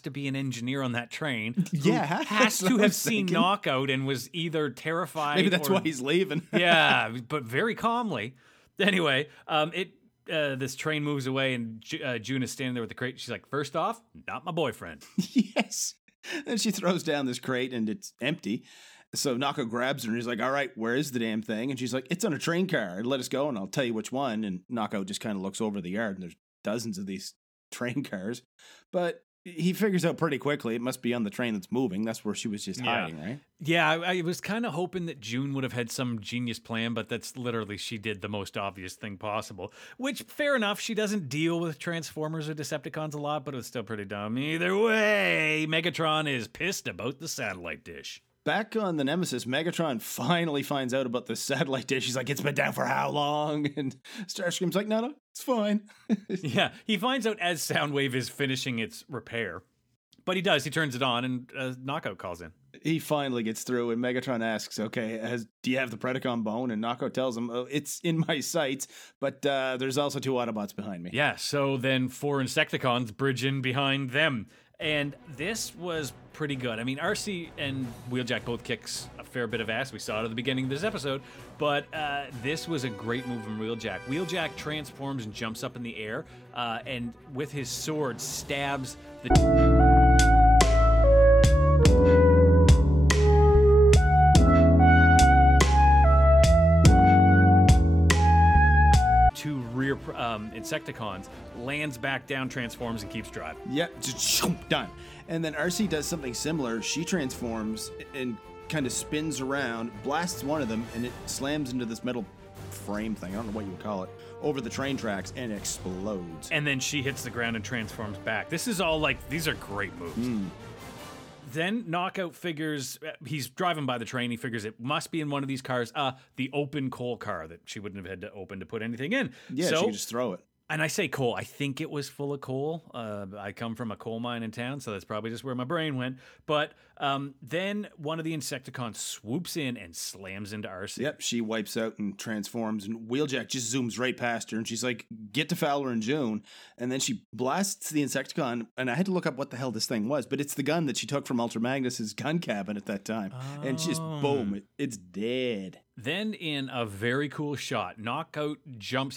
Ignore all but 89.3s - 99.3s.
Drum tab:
HH |x-xx-x|x-xx-x|x-xx-x|x-xx-x|
SD |---r--|---r--|---r--|---r--|
BD |o----o|o-o--o|o----o|o-o--o|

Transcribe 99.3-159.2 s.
two rear um, Insecticons, lands back down, transforms, and keeps driving. Yep, just done. And then Arcee does something similar. She transforms and kind of spins around, blasts one of them, and it slams into this metal frame thing. I don't know what you would call it over the train tracks and explodes. and then she hits the ground and transforms back. This is all like these are great moves. Then Knockout figures uh, he's driving by the train. He figures it must be in one of these cars, uh, the open coal car that she wouldn't have had to open to put anything in. yeah, so she can just throw it. And I say coal. I think it was full of coal. Uh, I come from a coal mine in town, so that's probably just where my brain went. But um, then one of the Insecticons swoops in and slams into Arcee. Yep, she wipes out and transforms, and Wheeljack just zooms right past her, and she's like, "Get to Fowler and June," and then she blasts the Insecticon, and I had to look up what the hell this thing was, but it's the gun that she took from Ultra Magnus's gun cabin at that time, and just boom, it, it's dead. Then in a very cool shot, Knockout jumps.